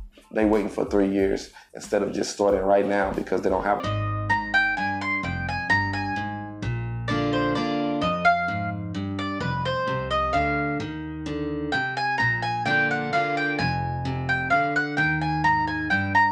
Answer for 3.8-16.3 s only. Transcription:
<<
  \new Staff \with { instrumentName = "Mandolin" } { \time 3/4 \key bes \mixolydian \tempo 4 = 129 ees''4 bes''8 g''8 aes''8 c'''8 | g''8 aes''8 bes''8 aes''4~ aes''16 r16 | r4 d''8 c''8 d''4 | ees''8 f''4 r4 d''8 |
b'8 c''4 ees''8 f''4 | r2 g''8 aes''8 | bes''8 aes''8 g''8 ges''8 f''8 g''8 | aes''4. g''8 f''8 ges''8 |
g''8 aes''8 bes''8 aes''8 g''8 bes''8 | }
  \new Staff \with { instrumentName = "Steel-string acoustic guitar" } { \clef bass \time 3/4 \key bes \mixolydian << { r2. | r2. | r4 <d bes d' f'>4 <d bes d' f'>4 | r2. |
r2. | r2. | r4 <d bes d' f'>4 <d bes d' f'>4 | r2. |
r2. | } \\ { aes,4 aes,4 g,4 | f,4 g,4 aes,4 | bes,2 r4 | f,4 aes,4 g,4 |
f,4 c4 d4 | ees4 d4 c4 | bes,2 r4 | f,4 c4 d4 |
ees4 aes,4 g,4 | } >> }
  \new Staff \with { instrumentName = "Upright bass" } { \clef bass \time 3/4 \key bes \mixolydian aes,,2. | f,,4 g,,4 aes,,4 | bes,,2. | f,2. |
f,,4 c,4 d,4 | ees,2. | bes,,2. | f,,2. |
ees,2. | }
>>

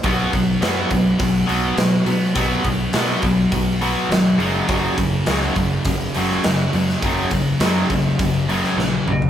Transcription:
<<
  \new Staff \with { instrumentName = "Distorted electric guitar" } { \clef bass \time 4/4 \key b \major \tempo 4 = 103 <b, fis b>8 <b, fis>8 <b, fis b>8 <b, fis>8 <b, fis>8 <b, fis b>8 <b, fis>8 <b, fis>8 | <b, fis b>8 <b, fis>8 <b, fis b>8 <b, fis>8 <b, fis>8 <b, fis b>8 <b, fis>8 <fis, cis fis>8 | <fis, cis fis>8 <fis, cis>8 <fis, cis fis>8 <fis, cis>8 <fis, cis>8 <fis, cis fis>8 <fis, cis>8 <fis, cis>8 | <fis, cis fis>8 <fis, cis>8 <fis, cis fis>8 <fis, cis>8 <fis, cis>8 <fis, cis fis>8 <fis, cis>8 <fis, cis>8 | }
  \new Staff \with { instrumentName = "Distorted electric guitar" } { \clef bass \time 4/4 \key b \major <b, fis b>2.~ <b, fis b>8 <b, fis b>8 | <b, fis b>2.~ <b, fis b>8 <fis, cis fis>8~ | <fis, cis fis>2. <fis, cis fis>8 <fis, cis fis>8~ | <fis, cis fis>2. <fis, cis fis>8 r8 | }
  \new Staff \with { instrumentName = "Overdriven electric guitar" } { \clef bass \time 4/4 \key b \major <b, fis b>8 <b, fis>8 <b, fis b>8 <b, fis>8 <b, fis>8 <b, fis b>8 <b, fis>8 <b, fis>8 | <b, fis b>8 <b, fis>8 <b, fis b>8 <b, fis>8 <b, fis>8 <b, fis b>8 <b, fis>8 <fis, cis fis>8 | <fis, cis fis>8 <fis, cis>8 <fis, cis fis>8 <fis, cis>8 <fis, cis>8 <fis, cis fis>8 <fis, cis>8 <fis, cis>8 | <fis, cis fis>8 <fis, cis>8 <fis, cis fis>8 <fis, cis>8 <fis, cis>8 <fis, cis fis>8 <fis, cis>8 <fis, cis>8 | }
  \new Staff \with { instrumentName = "Picked electric bass" } { \clef bass \time 4/4 \key b \major b,,8 b,,8 fis,8 b,,8 b,,8 b,,8 b,8 b,8 | b,,8 b,,8 b,8 b,,8 b,,4 gis,,8 fis,,8 | fis,,8 fis,,8 cis,8 fis,,8 fis,,8 fis,,8 fis,8 fis,8 | fis,,8 fis,,8 fis,8 fis,,8 fis,,4 ais,,8 b,,8 | }
  \new DrumStaff \with { instrumentName = "Drums" } \drummode { \time 4/4 <hho bd>8 <hho bd>8 <hho sn>8 <hho bd>8 <hho bd>8 hho8 <hho sn>8 hho8 | <hho bd>8 <hho bd>8 <hho sn>8 <hho bd>8 <hho bd>8 hho8 <hho sn>8 hho8 | <hho bd>8 <hho bd>8 <hho sn>8 <hho bd>8 <hho bd>8 hho16 sn16 <hho sn>8 hho16 sn16 | <hho bd>8 <hho bd>8 <hho sn>8 <hho bd>8 <hho bd>8 hho16 sn16 sn8 toml16 tomfh16 | }
>>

